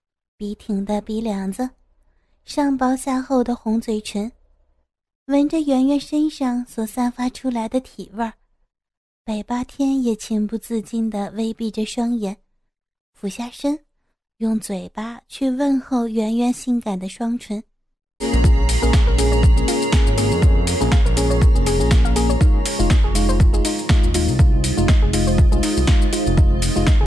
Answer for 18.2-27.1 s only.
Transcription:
Already playing: G#3 C#4 F4 G#4 A#4 C#5 A#5
18.20 A#3 C#4 G#4, shaker
18.33 A#1, shaker
18.44 A#3 C#4 F4 G#4, kick, shaker
18.69 open hi-hat, shaker
18.82 A#1 A#3 C#4 G#4 A#4, shaker
18.93 F5, kick, snare, shaker
19.07 A#1 A#4
19.18 A#3 C#4 G#4, open hi-hat, shaker
19.32 C#5, shaker
19.43 kick, shaker
19.56 A#3 C#4 G#4, shaker
19.68 F4, open hi-hat, shaker
19.82 shaker
19.92 A#3 C#4 G#4, kick, snare, shaker
20.06 G#1, shaker
20.17 A#3 C#4 G#4, open hi-hat, shaker
20.31 F2, shaker
20.42 A#3 C#4 F4 G#4, kick, shaker
20.67 open hi-hat, shaker
20.80 A#1 A#3 C#4 G#4 A#4, shaker
20.92 F5, kick, snare, shaker
21.06 A#1 A#4, shaker
21.16 A#3 C#4 G#4, open hi-hat, shaker
21.30 C#5, shaker
21.42 kick, shaker
21.55 F1 A#3 C#4 G#4, shaker
21.66 G#4, open hi-hat, shaker
21.80 A#1 A#3 C#4 G#4, shaker
21.91 F4, kick, snare, shaker
22.05 F5, shaker
22.16 A#3 C#4 G#4, open hi-hat, shaker
22.29 C#5, shaker
22.41 G#3 D#4 F4 C5, kick, shaker
22.65 D#5, open hi-hat, shaker
22.79 F1 G#3 D#4 F4, shaker
22.90 D#5, kick, snare, shaker
23.04 F1 G#4
23.15 G#3 D#4 F4, open hi-hat, shaker
23.29 C5, shaker
23.40 kick, shaker
23.53 G#3 D#4 F4 G#4, shaker
23.65 D#4, open hi-hat, shaker
23.79 shaker
23.89 G#3 D#4 F4, kick, snare, shaker
24.03 D#1, shaker
24.14 G#3 D#4 F4, open hi-hat, shaker
24.28 C2, shaker
24.39 G#3 D#4 F4, kick, shaker
24.64 open hi-hat, shaker
24.77 F1 G#3 D#4 F4, shaker
24.88 D#5, kick, snare, shaker
25.02 F1 G#4
25.13 G#3 D#4 F4, open hi-hat, shaker
25.27 C5, shaker
25.38 kick, shaker
25.52 C2 G#3 D#4 F4 G#4, shaker
25.63 D#4, open hi-hat, shaker
25.77 C2, shaker
25.87 G#3 D#4 F4, kick, snare, shaker
26.02 shaker
26.12 G#3 D#4 F4, open hi-hat, shaker
26.26 F1, shaker
26.37 G#3 D#4 F4 G4, kick, shaker
26.62 open hi-hat, shaker
26.75 F1 G#3 D#4 F4, shaker
26.87 D#5, kick, snare, shaker
27.00 F1 G#4

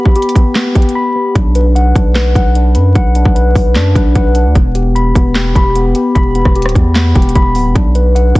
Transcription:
Already playing: B3 G4 B5
0.05 kick
0.15 G4, closed hi-hat
0.22 closed hi-hat
0.29 closed hi-hat
0.35 kick, closed hi-hat
0.55 B3, snare, clap, closed hi-hat
0.75 G4, kick, closed hi-hat
0.82 closed hi-hat
0.89 closed hi-hat
0.95 B5
1.16 B3
1.35 B1 D4, kick, closed hi-hat
1.55 B4, closed hi-hat
1.75 F#5, closed hi-hat
1.95 B1 D4, kick, closed hi-hat
2.15 B4, snare, clap, closed hi-hat
2.35 B1 F#5, kick, closed hi-hat
2.55 D4, closed hi-hat
2.75 F#2 B4, closed hi-hat
2.95 B1 F#5, kick, closed hi-hat
3.15 D4, closed hi-hat
3.25 B1, kick
3.35 B4, closed hi-hat
3.55 B1, kick, open hi-hat
3.75 F#2 D4, snare, clap, closed hi-hat
3.95 B1 B4, kick, closed hi-hat
4.15 B1 F#5, kick, closed hi-hat
4.35 D4, closed hi-hat
4.46 D2
4.55 E1 B3, kick, closed hi-hat
4.75 G4, closed hi-hat
4.95 B5, closed hi-hat
5.15 E1 B3, kick, closed hi-hat
5.35 G4, snare, clap, closed hi-hat
5.55 E1 B5, kick, closed hi-hat
5.75 B3, closed hi-hat
5.95 G4, closed hi-hat
6.15 E1 B5, kick, closed hi-hat
6.35 B3, closed hi-hat
6.45 E1, kick, cross-stick
6.56 G4, closed hi-hat
6.62 D1, cross-stick, closed hi-hat
6.69 closed hi-hat
6.75 E2, kick, closed hi-hat
6.95 B3, snare, clap, closed hi-hat
7.15 E1 G4, kick, closed hi-hat
7.22 closed hi-hat
7.29 closed hi-hat
7.35 E1 B5, kick, closed hi-hat
7.55 D1 B3, open hi-hat
7.65 E1
7.75 B1 D4, kick, closed hi-hat
7.95 B4, closed hi-hat
8.15 F#5, closed hi-hat
8.35 B1 D4, kick, closed hi-hat

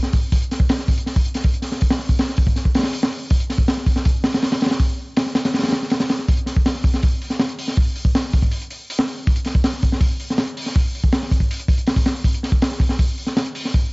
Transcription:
0.03 snare
0.13 kick, open hi-hat
0.32 kick, open hi-hat
0.42 closed hi-hat
0.51 snare, open hi-hat
0.60 kick
0.69 snare, open hi-hat
0.79 snare
0.88 kick, open hi-hat
0.98 closed hi-hat
1.06 snare, open hi-hat
1.16 kick, open hi-hat
1.25 closed hi-hat
1.34 snare, open hi-hat
1.44 kick, open hi-hat
1.54 closed hi-hat
1.62 snare, open hi-hat
1.72 snare
1.81 kick, open hi-hat
1.90 snare, open hi-hat
1.99 snare
2.09 kick, open hi-hat
2.19 snare, open hi-hat
2.29 snare
2.37 kick, open hi-hat
2.47 kick
2.56 snare, open hi-hat
2.65 kick
2.75 snare, open hi-hat
2.79 snare, open hi-hat
2.83 snare, open hi-hat
2.93 open hi-hat
3.03 snare
3.13 open hi-hat
3.30 kick, open hi-hat
3.40 closed hi-hat
3.50 snare, open hi-hat
3.58 kick
3.68 snare, open hi-hat
3.77 snare
3.86 kick, open hi-hat
3.96 snare
4.05 kick, open hi-hat
4.24 snare, open hi-hat
4.33 snare, open hi-hat
4.43 snare, open hi-hat
4.52 snare, open hi-hat
4.61 snare, open hi-hat
4.66 snare, open hi-hat
4.70 snare, open hi-hat
4.80 kick, open hi-hat
5.17 snare, open hi-hat
5.26 snare
5.35 snare, open hi-hat
5.45 snare, open hi-hat
5.54 snare, open hi-hat
5.59 snare, open hi-hat
5.63 snare, open hi-hat
5.68 snare, open hi-hat
5.72 snare, open hi-hat
5.82 snare
5.90 snare, open hi-hat
6.00 snare, open hi-hat
6.09 snare, open hi-hat
6.19 snare
6.28 kick, open hi-hat
6.37 closed hi-hat
6.46 snare, open hi-hat
6.57 kick
6.66 snare, open hi-hat
6.75 snare
6.84 kick, open hi-hat
6.94 snare
7.03 kick, open hi-hat
7.22 open hi-hat
7.30 snare
7.39 snare, open hi-hat
7.49 closed hi-hat
7.59 open hi-hat
7.68 snare
7.77 kick, open hi-hat
7.96 open hi-hat
8.05 kick
8.15 snare, open hi-hat
8.24 snare
8.33 kick, open hi-hat
8.42 kick
8.52 open hi-hat
8.62 closed hi-hat
8.71 open hi-hat
8.90 open hi-hat
8.99 snare
9.08 open hi-hat
9.27 kick, open hi-hat
9.36 closed hi-hat
9.45 snare, open hi-hat
9.55 kick
9.64 snare, open hi-hat
9.73 snare
9.82 kick, open hi-hat
9.92 snare
10.01 kick, open hi-hat
10.20 open hi-hat
10.30 snare
10.38 snare, open hi-hat
10.47 closed hi-hat
10.57 open hi-hat
10.66 snare
10.76 kick, open hi-hat
10.95 open hi-hat
11.04 kick
11.12 snare, open hi-hat
11.23 snare
11.31 kick, open hi-hat
11.40 kick
11.51 open hi-hat
11.59 closed hi-hat
11.68 kick, open hi-hat
11.78 closed hi-hat
11.87 snare, open hi-hat
11.96 kick, open hi-hat
12.06 snare, open hi-hat
12.14 snare, open hi-hat
12.24 kick, open hi-hat
12.34 closed hi-hat
12.43 snare, open hi-hat
12.52 kick
12.62 snare, open hi-hat
12.71 snare
12.80 kick, open hi-hat
12.89 snare
12.99 kick, open hi-hat
13.18 open hi-hat
13.27 snare
13.37 snare, open hi-hat
13.46 closed hi-hat
13.55 open hi-hat
13.65 snare
13.74 kick, open hi-hat

